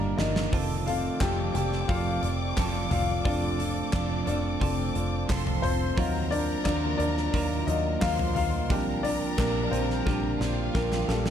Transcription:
Already playing: G1 A#2 D#3 G3 A#3 D4 F4 G4 A#4 D5 D#5 F5 A#5
0.17 G1 D#3 G3 A#3 D4 A#4 D#5, snare
0.36 snare
0.52 F1 C3 F3 A3 C4 F4 A4 D5 D6, kick, hi-hat pedal, open hi-hat
0.86 A3 C4 F4 A4 F5, hi-hat pedal, open hi-hat
1.20 F1 F3 C4 F4 G4 A4 G5, kick, snare, clap, hi-hat pedal, open hi-hat
1.54 F1 C4 F4 G4 A4 G5, hi-hat pedal, open hi-hat
1.72 snare
1.81 G5
1.88 F1 F3 C4 F4 A4 F5, kick, hi-hat pedal, open hi-hat
2.22 F1 C4 F4 A4, hi-hat pedal, open hi-hat
2.56 F1 F3 C4 F4 A4, kick, snare, clap, hi-hat pedal, open hi-hat
2.91 F1 C4 F4 A4 F5, floor tom, hi-hat pedal, open hi-hat
3.25 F1 F3 A3 C4 D4 F4 A4 D5, kick, hi-hat pedal, open hi-hat
3.59 C4 F4 A4, hi-hat pedal, open hi-hat
3.92 F1 F3 C4 F4 A4, kick, snare, clap, hi-hat pedal, open hi-hat
4.26 F1 C4 D4 F4 A4 D5, hi-hat pedal, open hi-hat
4.60 F1 F3 A3 C4 F4 A4, kick, hi-hat pedal, open hi-hat
4.94 F1 C4 F4 A4, hi-hat pedal, open hi-hat
5.28 F1 F3 C4 F4 A4 C5 C6, kick, snare, clap, hi-hat pedal, open hi-hat
5.47 floor tom
5.62 F1 C4 F4 A4 C5, floor tom, hi-hat pedal, open hi-hat
5.97 D#2 D#3 F#3 A#3 D#4 F4 A#4 A#5, kick, hi-hat pedal, open hi-hat
6.30 A#3 D4 F4 A#4 D5, hi-hat pedal, open hi-hat
6.64 D#2 F#3 A#3 D4 F4 A#4 D5, kick, snare, clap, hi-hat pedal, open hi-hat
6.98 D#2 D4 F4 A#4 D5, hi-hat pedal, open hi-hat
7.02 A#3
7.17 snare
7.33 D#2 D#3 F#3 A#3 F4 A#4, kick, hi-hat pedal, open hi-hat
7.67 D#2 F#3 A#3 D#4 F4 A#4 D#5, hi-hat pedal, open hi-hat
8.01 D#2 F#3 A#3 F4 A#4 C5 F5 C6, kick, snare, clap, hi-hat pedal, open hi-hat
8.19 floor tom
8.35 D#2 A#3 F4 A#4 F5, floor tom, hi-hat pedal, open hi-hat
8.69 A#1 A#2 D3 F3 G3 A#3 C4 D4 G4 A#4 A#5, kick, hi-hat pedal, open hi-hat
9.03 F3 A#3 D4 G4 D5, hi-hat pedal, open hi-hat
9.37 A#1 F3 A#3 D4 G4 A#4, kick, snare, clap, hi-hat pedal, open hi-hat
9.64 D5
9.71 A#1 F3 A#3 C4 D4 G4 C5, hi-hat pedal, open hi-hat
9.90 snare
10.05 A#1 A#2 D3 F3 G3 A#3 C4 D4 G4 A#4, kick, snare
10.39 A#1 F3 A#3 D4 F4 G4 F5, snare
10.73 A#1 F3 A#3 D4 G4 A#4, kick, snare
10.92 snare
11.07 A#1 F3 G3 A#3 D4 G4 A4, snare
11.26 snare

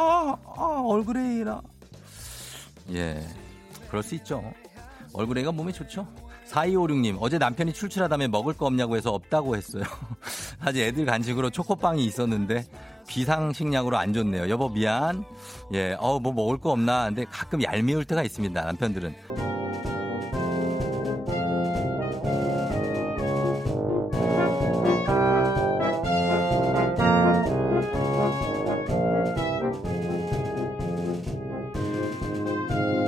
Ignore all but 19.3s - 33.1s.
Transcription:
Already playing: A#3 C4
19.37 G2 A#2 A#4, concert bass drum, snare
19.61 A#3 C4 G4
19.73 snare
19.84 G2 A#2 A#4, concert bass drum, snare
20.09 A#3 C4 G4
20.20 snare
20.31 F2 C3 G#3 C4 C5, concert bass drum, snare, crash
20.56 G#3 C4 G#4
20.80 C2, concert bass drum, snare
20.92 snare
21.03 C3 G#3 C4 G#4 C5, snare
21.27 F2 F3 F5, concert bass drum, snare
21.51 G#3 C4 G#4
21.63 snare
21.75 C2, concert bass drum, snare
21.97 D#3 G#3 C4 G#4 D#5
22.11 snare
22.21 C#2 F3 G#3 C#4 F5, concert bass drum, snare
22.46 G#3 C#4 F4
22.70 G#1 D#3 D#5, concert bass drum, snare
22.83 snare
22.93 G#3 C#4 F4, snare
23.16 C#2 C#3 C#5, concert bass drum, snare
23.41 G#3 C#4 F4
23.65 G#1, concert bass drum, snare
23.88 G#3 C#4 F4
24.11 A#1 C#3 C#5, concert bass drum, snare, crash
24.36 G3 C#4 F4
24.60 A#1, concert bass drum, snare
24.72 snare
24.81 C#3 G3 C#4 F4 C#5, snare
25.06 C2 G3 G5, concert bass drum, snare
25.31 G3 C4 E4
25.44 snare
25.55 G1, concert bass drum, snare
25.79 E3 G3 C4 E4 E5
25.92 snare
26.03 F2 F3 F5, concert bass drum, snare
26.27 G#3 C4 F4
26.50 C2, concert bass drum, snare
26.62 snare
26.73 F3 G#3 C4 F4 F5, snare
26.97 F2 A#3 A#5, concert bass drum, snare
27.22 G#3 C4 F4
27.33 snare
27.45 C2 G#2 G#4, concert bass drum, snare
27.69 G#3 C4 F4
27.81 snare
27.91 C#2 C#3 C#5, concert bass drum, snare, crash
28.17 G#3 C#4 F4
28.41 G#1, concert bass drum, snare
28.53 snare
28.64 C#3 G#3 C#4 F4 C#5, snare
28.87 A#1 F3 F5, concert bass drum, snare
29.11 A#3 C#4 A#4
29.25 snare
29.35 C2 E3 E5, concert bass drum, snare
29.59 G2 A#3 C4 G4
29.72 snare
29.83 F2 G#2 G#4, concert bass drum, snare
30.06 G#3 C4 F4
30.31 C2, concert bass drum, snare
30.44 snare
30.55 G#3 C4 F4, snare
30.79 F2, concert bass drum, snare
31.03 G#3 C4 F4
31.26 C2 G#4, concert bass drum, snare
31.50 G#3 C4 F4
31.72 G#2 F3 C4 C5, concert bass drum, snare, crash
31.98 G#3 C4 F4
32.21 G#2 C4, concert bass drum, snare
32.33 snare
32.44 G#3 C4 F4 C5, snare
32.69 G#2 F5, concert bass drum, snare
32.93 G#3 C4 F4

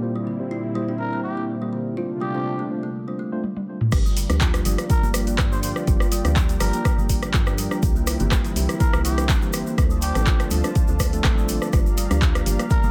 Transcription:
Already playing: A#2 G3
0.02 A#3 C4 E4 G4 C5
0.16 G3
0.27 D3
0.40 A#3 C4 E4 G4 C5
0.51 E4
0.75 G3 A#3 C4 E4 G4 C5
0.88 D4
1.00 A#4
1.13 A#3 C4 E4 G4 C5
1.24 G4
1.37 A#3
1.62 G3 A#3 C4 E4 G4 C5
1.73 D3
1.97 C3 A3 C4 D4 F4 C5
2.21 G3 G4
2.35 A3 C4 D4 F4 C5
2.59 A3
2.71 A3 C4 D4 F4 C5
2.83 A3
3.08 G3 A3 C4 D4 F4 C5
3.19 A3
3.32 A3 C4 D4 F4 C5
3.44 high tom
3.57 high tom
3.81 mid tom
3.92 G1 F3 G3 A#3 D4 F4 G4 A#4 D5 G5, kick, cross-stick, closed hi-hat, crash, shaker
4.06 G3, shaker
4.17 D3, open hi-hat, shaker
4.29 D2 F3 G3 A#3 D4 G4, cross-stick, closed hi-hat, shaker
4.41 F4, kick, clap, closed hi-hat, shaker
4.54 cross-stick, closed hi-hat, shaker
4.65 G1 F3 G3 A#3 D4 G4, open hi-hat, shaker
4.78 D4, cross-stick, closed hi-hat, shaker
4.90 A#4, kick, closed hi-hat, shaker
5.03 G1 F3 G3 A#3 D4 G4, shaker
5.14 cross-stick, open hi-hat, shaker
5.27 A#3, closed hi-hat, shaker
5.38 G2, kick, cross-stick, clap, closed hi-hat, shaker
5.52 F3 G3 A#3 D4 G4 C5, shaker
5.63 D3 C5, open hi-hat, shaker
5.76 cross-stick, shaker
5.87 G1 F3 G3 A#3 D4 F4 G4, kick, closed hi-hat, shaker
6.00 cross-stick, shaker
6.12 G3, open hi-hat, shaker
6.25 D2 F3 G3 A#3 D4 G4, cross-stick, closed hi-hat, shaker
6.36 kick, clap, closed hi-hat, shaker
6.49 A#3, closed hi-hat, shaker
6.60 G1 F3 G3 A#3 D4 G4 A#4, cross-stick, open hi-hat, shaker
6.73 A#3, closed hi-hat, shaker
6.85 kick, cross-stick, closed hi-hat, shaker
6.98 G1 F3 G3 A#3 D4 G4, shaker
7.09 D3, kick, open hi-hat, shaker
7.23 cross-stick, closed hi-hat, shaker
7.34 G2 F4, kick, clap, closed hi-hat, shaker
7.47 F3 G3 A#3 D4 G4, cross-stick, shaker
7.58 G3, open hi-hat, shaker
7.71 D4, cross-stick, shaker
7.83 C2 E3 G3 A#3 C4 E4 G4 C5, kick, closed hi-hat, shaker
7.96 A#3, shaker
8.07 cross-stick, open hi-hat, shaker
8.19 G1 E3 G3 A#3 C4 G4, closed hi-hat, shaker
8.32 kick, cross-stick, clap, closed hi-hat, shaker
8.44 G3, closed hi-hat, shaker
8.56 C2 D3 E3 G3 A#3 C4 G4, open hi-hat, shaker
8.69 cross-stick, closed hi-hat, shaker
8.80 E4 A#4, kick, closed hi-hat, shaker
8.93 C2 E3 G3 A#3 C4 G4, cross-stick, shaker
9.05 G3 G4, open hi-hat, shaker
9.18 D4, cross-stick, closed hi-hat, shaker
9.29 G1, kick, clap, closed hi-hat, shaker
9.42 E3 G3 A#3 C4 G4, shaker
9.53 cross-stick, open hi-hat, shaker
9.67 A#3, shaker
9.78 D2 F3 A3 C4 D4 F4 A4 D5 A5, kick, cross-stick, closed hi-hat, shaker
9.90 G3, shaker
10.02 D3 G4, open hi-hat, shaker
10.15 A1 F3 A3 C4 D4 A4, cross-stick, closed hi-hat, shaker
10.27 F4, kick, clap, closed hi-hat, shaker
10.40 cross-stick, closed hi-hat, shaker
10.51 D2 F3 G3 A3 C4 D4 A4, open hi-hat, shaker
10.64 D4, cross-stick, closed hi-hat, shaker
10.75 kick, closed hi-hat, shaker
10.88 D2 F3 A3 C4 D4 A4, shaker
11.00 kick, cross-stick, open hi-hat, shaker
11.13 F3 A3 C4 D4 A4, closed hi-hat, shaker
11.24 A1, kick, cross-stick, clap, closed hi-hat, shaker
11.38 G3, shaker
11.49 D3, open hi-hat, shaker
11.62 cross-stick, shaker
11.73 G1 F3 G3 A#3 D4 F4 G4 F5 A#5, kick, cross-stick, closed hi-hat, shaker
11.86 shaker
11.97 G3, open hi-hat, shaker
12.10 D2 F3 G3 A#3 D4 G4, cross-stick, closed hi-hat, shaker
12.22 kick, clap, closed hi-hat, shaker
12.35 A#3, cross-stick, closed hi-hat, shaker
12.46 G1 F3 G3 A#3 D4 G4, open hi-hat, shaker
12.59 A#3, cross-stick, closed hi-hat, shaker
12.70 A#4, kick, closed hi-hat, shaker
12.83 G1 F3 G3 A#3 D4 G4, shaker

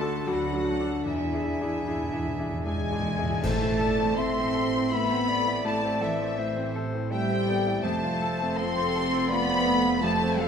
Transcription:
Already playing: D2 A3 D4 F#4 A4 A5 C6
0.00 D4 F#4 A4
0.08 A3
0.27 D2 F#3 D4 F#4 A4 F#5 B5
0.47 A3
0.53 D4 F#4 A4
0.66 D4 A5
0.79 D4 F#4 A4
0.86 A3
1.06 E2 E3 G#3 E4 G#4 E5 G#5
1.16 E2
1.24 E2 G#3
1.32 E2 D4 E4 G#4
1.40 E2
1.47 E2 G#3
1.56 E2
1.61 E2 D4 E4 G#4
1.66 G#3
1.72 E2
1.80 E2
1.86 E2 G#3 D4 E4 G#4
1.96 E2
2.03 E2 G#3
2.11 E2 D4 E4 G#4
2.19 E2
2.26 E2 G#3
2.35 E2 D4 E4
2.40 E2 G#4
2.46 G#3
2.51 E2
2.60 E2
2.64 E2 G#3 D4 E4 G#4 G#5
2.75 E2
2.83 E2 G#3
2.91 E2 D4 E4 G#4
3.00 E2
3.05 E2 G#3
3.15 E2 D4 E4 G#4
3.23 E2 G#3
3.31 E2
3.42 A1 A2 C3 A3 A4 C5 A5, concert bass drum, crash
3.62 E3 E4
3.80 A3 A4 D5
3.99 C4
4.16 A3 C4 E4 E5 C6
4.37 E3 C4
4.54 C3 A4
4.74 E3 C4
4.91 A3 B3 E4 E5 B5
5.09 C4
5.28 A3 B3 D5
5.46 E3 E4
5.64 A2 C3 A3 A5
5.83 E3 C4
6.01 E3 A3 A4 E5
6.19 C4
6.37 A3 E4 C5
6.56 E3 C4
6.75 C3 A4
6.93 E3 C4
7.11 G3 A3 E4 E5 G5
7.30 C4
7.48 A3 B3 D5
7.66 E3 E4
7.83 F1 F2 C3 A3 A4 C5 A5
8.03 F3 F4
8.22 A3 A4
8.40 C4
8.57 A3 C4 F4 A4 C6
8.74 F3 C4
8.93 C3 A4
9.11 F3 C4
9.29 A3 B3 F4 D5 B5
9.48 C4
9.67 A3 B3
9.85 F3 F4
10.02 F2 C3 A3 C5 A5
10.21 F3 C4
10.39 F3 A3 A4 F5

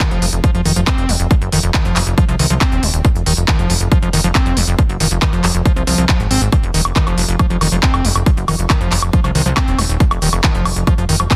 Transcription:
0.00 D#3, kick, clap, closed hi-hat
0.11 F1 F3, closed hi-hat
0.22 F1 F3, open hi-hat
0.33 F1, closed hi-hat
0.44 F3, kick, closed hi-hat
0.55 F1 F3, closed hi-hat
0.65 F1 D#3, open hi-hat
0.76 F1 F3, closed hi-hat
0.87 C4, kick, clap, closed hi-hat
0.98 F1, closed hi-hat
1.09 F1 F3, open hi-hat
1.20 F1, closed hi-hat
1.31 F3, kick, closed hi-hat
1.42 F#1, closed hi-hat
1.52 F1 D#3, open hi-hat
1.63 F1, closed hi-hat
1.74 D#3, kick, clap, closed hi-hat
1.85 F1 F3, closed hi-hat
1.96 F1 F3, clap, open hi-hat
2.07 F1, closed hi-hat
2.18 F3, kick, closed hi-hat
2.29 C2 F3, closed hi-hat
2.39 C2 D#3, open hi-hat
2.50 C2 F3, closed hi-hat
2.61 C4, kick, clap, closed hi-hat
2.72 D#1, closed hi-hat
2.83 D#1 F3, open hi-hat
2.94 D#1, closed hi-hat
3.05 F3, kick, closed hi-hat
3.15 F1, closed hi-hat
3.26 D#1 D#3, open hi-hat
3.37 F1, closed hi-hat
3.48 D#3, kick, clap, closed hi-hat
3.59 F1 F3, closed hi-hat
3.70 F1 F3, open hi-hat
3.81 F1, closed hi-hat
3.92 F3, kick, closed hi-hat
4.02 F1 F3, closed hi-hat
4.13 F1 D#3, open hi-hat
4.24 F1 F3, closed hi-hat
4.35 C4, kick, clap, closed hi-hat
4.46 F1, closed hi-hat
4.57 F1 F3, open hi-hat
4.68 F1, closed hi-hat
4.79 F3, kick, closed hi-hat
4.89 F#1, closed hi-hat
5.00 F1 D#3, open hi-hat
5.11 F1, closed hi-hat
5.22 D#3, kick, clap, closed hi-hat
5.33 F1 F3, closed hi-hat
5.44 F1 F3, clap, open hi-hat
5.55 F1, closed hi-hat
5.65 F3, kick, closed hi-hat
5.76 C2 F3, closed hi-hat
5.87 C2 F3, open hi-hat
5.98 C2 F3, closed hi-hat
6.09 F3, kick, clap, closed hi-hat
6.20 G#1, closed hi-hat
6.31 G#1 C4, open hi-hat
6.42 G#1, closed hi-hat
6.52 F3, kick, closed hi-hat, high woodblock
6.63 F1, closed hi-hat
6.74 D#1 D#3, open hi-hat
6.85 high woodblock
6.96 D#3, kick, clap, closed hi-hat
7.07 F1 F3, closed hi-hat, high woodblock
7.18 F1 F3, open hi-hat
7.29 F1, closed hi-hat
7.39 F3, kick, closed hi-hat, high woodblock
7.50 F1 F3, closed hi-hat
7.61 F1 D#3, open hi-hat, high woodblock
7.72 F1 F3, closed hi-hat
7.83 C4, kick, clap, closed hi-hat
7.94 F1, closed hi-hat, high woodblock
8.05 F1 F3, open hi-hat
8.15 F1, closed hi-hat, high woodblock
8.26 F3, kick, closed hi-hat
8.37 F#1, closed hi-hat
8.48 F1 D#3, open hi-hat, high woodblock
8.59 F1, closed hi-hat
8.70 D#3, kick, clap, closed hi-hat, high woodblock
8.81 F1 F3, closed hi-hat
8.92 F1 F3, clap, open hi-hat
9.02 F1, closed hi-hat, high woodblock
9.13 F3, kick, closed hi-hat
9.24 C2 F3, closed hi-hat, high woodblock
9.35 C2 D#3, open hi-hat
9.46 C2 F3, closed hi-hat
9.57 C4, kick, clap, closed hi-hat, high woodblock
9.68 D#1, closed hi-hat
9.79 D#1 F3, open hi-hat, high woodblock
9.89 D#1, closed hi-hat
10.00 F3, kick, closed hi-hat
10.11 F1, closed hi-hat, high woodblock
10.22 D#1 D#3, open hi-hat
10.33 F1, closed hi-hat, high woodblock
10.44 D#3, kick, clap, closed hi-hat
10.55 F1 F3, closed hi-hat
10.65 F1 F3, open hi-hat, high woodblock
10.76 F1, closed hi-hat
10.87 F3, kick, closed hi-hat, high woodblock
10.98 F1 F3, closed hi-hat
11.09 F1 D#3, open hi-hat
11.20 F1 F3, closed hi-hat, high woodblock
11.31 C4, kick, clap, closed hi-hat

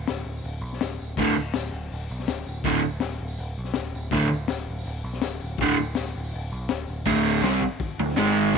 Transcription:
0.07 D1, snare, open hi-hat, tambourine
0.17 tambourine
0.24 D1, tambourine
0.37 tambourine
0.44 D1, open hi-hat, tambourine
0.61 B1
0.66 tambourine
0.73 snare
0.80 D1, snare, open hi-hat, tambourine
1.00 D1, tambourine
1.11 tambourine
1.17 D1 D2 A2 D3, kick, crash
1.36 D1, tambourine
1.48 tambourine
1.53 D1, snare, open hi-hat, tambourine
1.72 D1
1.92 D1, open hi-hat, tambourine
2.01 tambourine
2.10 B1, tambourine
2.19 snare
2.27 D1, snare, open hi-hat, tambourine
2.37 tambourine
2.47 D1, tambourine
2.57 tambourine
2.63 D1 D2 A2, kick, open hi-hat
2.68 D3
2.83 D1, tambourine
2.93 tambourine
3.00 D1, snare, open hi-hat, tambourine
3.21 D1
3.28 tambourine
3.37 D1, open hi-hat, tambourine
3.49 tambourine
3.58 B1
3.64 snare
3.73 D1, snare, open hi-hat, tambourine
3.86 tambourine
3.94 D1, tambourine
4.06 tambourine
4.10 D1 D2 A2 D3, kick, open hi-hat
4.32 D1, tambourine
4.41 tambourine
4.48 D1, snare, open hi-hat, tambourine
4.68 D1
4.79 tambourine
4.85 D1, open hi-hat, tambourine
4.97 tambourine
5.04 B1, tambourine
5.13 snare
5.21 D1, snare, open hi-hat, tambourine
5.31 tambourine
5.41 D1, tambourine
5.49 tambourine
5.57 D1, kick, open hi-hat, tambourine
5.61 D2 A2 D3
5.78 D1, tambourine
5.87 tambourine
5.95 D1, snare, open hi-hat, tambourine
6.14 D1, tambourine
6.23 tambourine
6.31 D1, open hi-hat
6.50 B1, tambourine
6.61 tambourine
6.68 D1, snare, open hi-hat, tambourine
6.87 D1, tambourine
6.96 tambourine
7.05 D1 D2 A2 D3, kick, crash
7.41 C2 C3 G3 C4, snare, open hi-hat, tambourine
7.61 kick
7.80 kick, open hi-hat
7.98 D1 D2 A2
8.09 snare
8.16 G#1 G#2 D#3 G#3, snare, open hi-hat, tambourine
8.54 D1 D2, kick, open hi-hat

